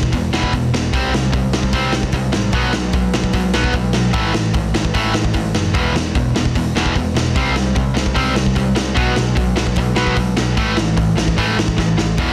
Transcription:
Already playing: E2 B2
0.03 kick
0.12 E1 E2 B2, kick, open hi-hat
0.32 E1 E2 B2 E3, snare
0.43 kick
0.53 E1 E2 B2, kick, open hi-hat
0.73 E1 E2 B2, snare
0.93 C2 C3 G3 C4, kick, open hi-hat
1.13 C2 C3 G3, snare
1.32 C2 C3 G3, kick, open hi-hat
1.53 C2 C3 G3, snare
1.63 kick
1.73 C2 C3 G3 C4, kick, open hi-hat
1.93 C2 C3 G3, snare
2.03 kick
2.12 C2 C3 G3, kick, open hi-hat
2.32 A1 C3 G3, snare
2.53 B1 B2 F#3 B3, kick, open hi-hat
2.73 B1 B2 F#3, snare
2.93 B1 B2 F#3, kick, open hi-hat
3.14 B1 B2 F#3, snare
3.24 kick
3.33 B1 B2 F#3, kick, open hi-hat
3.54 B1 B2 F#3 B3, snare
3.64 kick
3.73 B1 B2 F#3, kick, open hi-hat
3.93 B1 B2 F#3, snare
4.13 A1 A2 E3 A3, kick, open hi-hat
4.33 A1 A2 E3, snare
4.54 A1 A2 E3, kick, open hi-hat
4.74 A1 A2 E3, snare
4.85 kick
4.94 A1 A2 E3 A3, kick, open hi-hat
5.14 A1 A2 E3, snare
5.25 kick
5.33 A1 A2 E3, kick, open hi-hat
5.54 F#1 A2 E3, snare
5.74 E1 E2 B2 E3, kick, open hi-hat
5.93 E1 E2 B2, snare
6.15 E1 E2 B2, kick, open hi-hat
6.35 E1 E2 B2, snare
6.45 kick
6.55 E1 E2 B2, kick, open hi-hat
6.75 E1 E2 B2 E3, snare
6.86 kick
6.96 E1 E2 B2, kick, open hi-hat
7.15 E1 E2 B2, snare
7.36 C2 C3 G3 C4, kick, open hi-hat
7.55 C2 C3 G3, snare
7.75 C2 C3 G3, kick, open hi-hat
7.94 C2 C3 G3, snare
8.06 kick
8.15 C2 C3 G3 C4, kick, open hi-hat
8.35 C2 C3 G3, snare
8.46 kick
8.55 C2 C3 G3, kick, open hi-hat
8.75 C2 C3 G3, snare
8.95 B1 B2 F#3 B3, kick, open hi-hat
9.15 B1 B2 F#3, snare
9.35 B1 B2 F#3, kick, open hi-hat
9.56 B1 B2 F#3, snare
9.67 kick
9.76 B1 B2 F#3, kick, open hi-hat
9.96 B1 B2 F#3 B3, snare
10.07 kick
10.16 B1 B2 F#3, kick, open hi-hat
10.37 B1 B2 F#3, snare
10.57 A1 A2 E3 A3, kick, open hi-hat
10.77 A1 A2 E3, snare
10.97 A1 A2 E3, kick, open hi-hat
11.17 A1 A2 E3, snare
11.28 kick
11.38 A1 A2 E3 A3, kick, open hi-hat
11.57 A1 A2 E3, snare
11.68 kick
11.78 A1 A2 E3, kick, snare
11.98 A1 A2 E3, snare
12.18 E1 E2 B2 E3, kick, open hi-hat

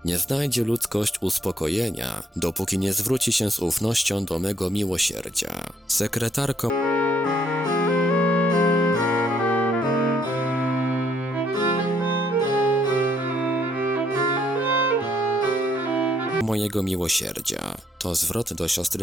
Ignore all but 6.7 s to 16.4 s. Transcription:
Already playing: C#3 G#3 C#4 F4 G#4
6.82 A#4
7.24 D#3 C#4 G#4
7.46 A#4
7.64 F3 G#3 C4 F4 G#4
7.88 C5
8.10 A#3 C#5
8.50 G#3 C4 F4 C5
8.93 A#2 A#3 C#4 F4 A#4
8.97 A#2 C#4
9.29 G#4
9.39 A#3 G4
9.73 F4
9.81 C#3 A#3 D#4
10.23 C3 C4 E4
11.33 E4
11.46 G4
11.53 F3 G#3 C4 F4
11.58 G#5
11.78 G#4
12.00 C5 G#5
12.32 A#4
12.40 C#3 G#3 C4 G#4
12.84 C3 C4 E4 G4 E5
13.19 F4
13.30 E4
13.62 F4
13.73 G4
13.95 E4
14.06 G4
14.11 C#3 A#3 F4
14.15 C#3 F4 F5
14.37 G#4
14.58 C5
14.90 A#4
15.00 A#2 G#4 F5
15.41 C3 C4 E4 G4 E5
15.77 F4
15.85 E4 G5
16.19 F4
16.29 E3 G4 G5

